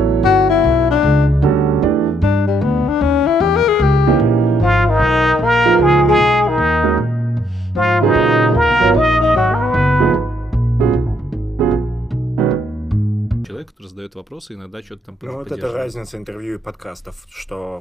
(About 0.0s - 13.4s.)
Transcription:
Already playing: upright bass A1, grand piano F#3 B3 E4 A4 C#5
0.23 upright bass G1, tenor saxophone F#4
0.50 tenor saxophone E4
0.64 upright bass B1
0.91 tenor saxophone D4
1.03 upright bass C#2
1.42 upright bass D2, grand piano D3 G3 C#4 F#4 A4
1.82 upright bass E2, grand piano E3 A3 D4 G4 D5
2.22 upright bass G2, tenor saxophone D4
2.47 tenor saxophone G3
2.61 upright bass D2, tenor saxophone B3
2.87 tenor saxophone D4, muted upright bass stroke
3.01 upright bass D#2, tenor saxophone C#4
3.27 tenor saxophone E4, muted upright bass stroke
3.40 upright bass E2, tenor saxophone G4
3.56 tenor saxophone A#4
3.67 tenor saxophone G#4, muted upright bass stroke
3.79 upright bass C#2, tenor saxophone G4
4.07 grand piano E3 A#3 C#4 D#4 G4
4.20 upright bass A#1
4.60 upright bass G#1, tenor saxophone F3, muted trumpet F4
4.88 tenor saxophone D#3, muted trumpet D#4
4.99 upright bass B1
5.39 upright bass A#1, tenor saxophone A#3
5.44 muted trumpet A#4
5.66 grand piano A#2 F3 D#4 G#4 B4
5.78 upright bass C#2, tenor saxophone G#3
5.83 muted trumpet G#4
6.08 tenor saxophone G#3, muted trumpet G#4
6.18 upright bass B1
6.48 tenor saxophone D#3, muted trumpet D#4
6.58 upright bass D#2
6.84 grand piano D#3 G#3 C#4 F#4 A#4
6.97 upright bass A#2
7.37 upright bass F#2
7.75 upright bass G#2, tenor saxophone F3, muted trumpet F4
8.01 grand piano C#3 F#3 F4 G#4 B4, tenor saxophone D#3, muted trumpet D#4
8.15 upright bass A#2
8.54 upright bass D#2, tenor saxophone A#3, muted trumpet A#4
8.68 upright bass B1
8.80 upright bass G#1, grand piano F#3 B3 F4 A#4 C#5
8.94 upright bass A#1, tenor saxophone D#4, muted trumpet D#5
9.20 tenor saxophone D#4, muted trumpet D#5
9.34 upright bass G#1, tenor saxophone F#3, muted trumpet F#4
9.51 tenor saxophone A#3, muted trumpet A#4
9.61 tenor saxophone B3, muted trumpet B4
9.74 upright bass F#1
10.00 grand piano F3 A#3 D#4 G#4 B4
10.14 upright bass G#1
10.53 upright bass A#1
10.79 grand piano C#3 F#3 B3 F4 G#4
10.93 upright bass B1
11.06 upright bass G#1
11.19 upright bass F#1
11.32 upright bass G#1
11.59 grand piano C#3 F#3 B3 F4 G#4
11.71 upright bass A#1
12.11 upright bass B1
12.38 grand piano D#3 G#3 C#4 F#4 B4
12.51 upright bass D#2
12.91 upright bass G#2
13.31 upright bass A#2

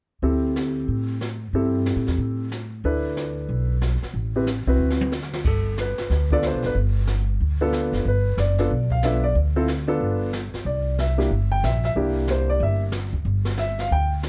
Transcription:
0.22 upright bass D2, grand piano C4 E4 G4 A4, brush sweep
0.56 snare, hi-hat pedal
0.88 upright bass A2, brush sweep
1.21 snare, hi-hat pedal
1.53 upright bass G2, grand piano C4 E4 G4 A4, brush sweep
1.86 snare, hi-hat pedal
1.96 upright bass A2
2.07 upright bass E2, snare
2.18 upright bass A2, brush sweep
2.51 snare, hi-hat pedal
2.84 upright bass D2, grand piano D4 E4 A4 B4, brush sweep
3.17 snare, hi-hat pedal
3.49 upright bass B1, brush sweep
3.82 snare, hi-hat pedal
4.02 muted upright bass stroke, snare
4.14 upright bass A1, brush sweep
4.36 grand piano C4 E4 G4 B4
4.47 snare, hi-hat pedal
4.67 upright bass C2, grand piano C4 E4 F#4 B4
4.79 upright bass D2
4.90 snare
5.01 high tom
5.12 snare, hi-hat pedal
5.22 snare
5.33 snare
5.45 upright bass G1, grand piano A4, brush sweep, kick, crash
5.77 grand piano B4, snare, hi-hat pedal
5.98 muted upright bass stroke, snare
6.10 upright bass D2, brush sweep, snare
6.30 grand piano B3 D4 F4 A4 D5, kick
6.43 snare, hi-hat pedal
6.47 grand piano C5
6.54 upright bass B1
6.63 upright bass F#1, grand piano B4, snare
6.75 upright bass G1, brush sweep
7.07 snare, hi-hat pedal
7.40 upright bass D2, brush sweep
7.61 grand piano B3 D4 F4 A4
7.73 snare, hi-hat pedal
7.92 upright bass F#1, snare
8.05 upright bass G1, grand piano B4, brush sweep
8.37 upright bass F#1, grand piano D5, snare, hi-hat pedal
8.58 grand piano B3 D4 F4 A4, snare
8.70 upright bass B1, brush sweep
8.90 grand piano F5, kick
9.03 grand piano B3 D4 F4 A4 E5, snare, hi-hat pedal
9.24 grand piano D5
9.35 upright bass D2, brush sweep
9.56 grand piano C4 E4 F4 A4
9.68 snare, hi-hat pedal
9.88 grand piano B3 D4 F4 A4
10.00 upright bass G1, brush sweep
10.33 snare, hi-hat pedal
10.54 muted upright bass stroke, snare
10.65 upright bass C2, grand piano D5, brush sweep
10.99 grand piano E5, snare, hi-hat pedal
11.18 grand piano A#3 D4 E4 G4, snare
11.30 upright bass G1, brush sweep
11.52 grand piano G5
11.63 upright bass A#1, grand piano E5, snare, hi-hat pedal
11.84 grand piano E5, snare
11.96 upright bass C2, grand piano A#3 D4 E4 G4, brush sweep
12.28 grand piano C5, snare, hi-hat pedal
12.50 grand piano D5
12.60 upright bass G1, grand piano E5, brush sweep
12.92 snare, hi-hat pedal
13.13 upright bass D2
13.24 upright bass G1, brush sweep
13.45 snare
13.57 grand piano E5, snare, hi-hat pedal
13.79 grand piano F5, snare
13.91 upright bass D2, grand piano G5, brush sweep
14.23 snare, hi-hat pedal

